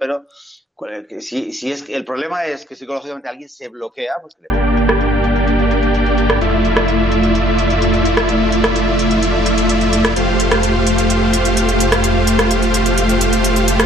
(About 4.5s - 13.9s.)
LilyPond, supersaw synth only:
\new Staff \with { instrumentName = "Supersaw synth" } { \time 4/4 \key d \minor \tempo 4 = 128 <bes d' g' d'' g''>1 | <a e' f' d'' e''>1~ | <a e' f' d'' e''>1 | <a f' g' c'' f''>1~ |
<a f' g' c'' f''>1 | }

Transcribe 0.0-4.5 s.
pero si, si es que el problema es que psicológicamente alguien se bloquea, pues que le